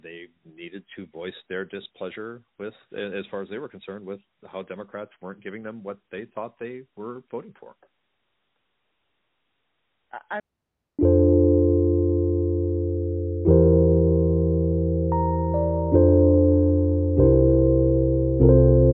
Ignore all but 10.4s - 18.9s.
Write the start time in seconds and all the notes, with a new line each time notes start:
10.99 F2 D4 F4 A4
11.05 C5
13.45 E2 E3 E4 G4 A#4
13.51 C5
15.12 A#5
15.54 D5
15.92 F2 D4 F4 A4 C5
17.17 C2 C3 D4 G4 A#4 C5
17.23 E4
18.40 C2 C3 C4 F4 A4 A#4
18.49 C5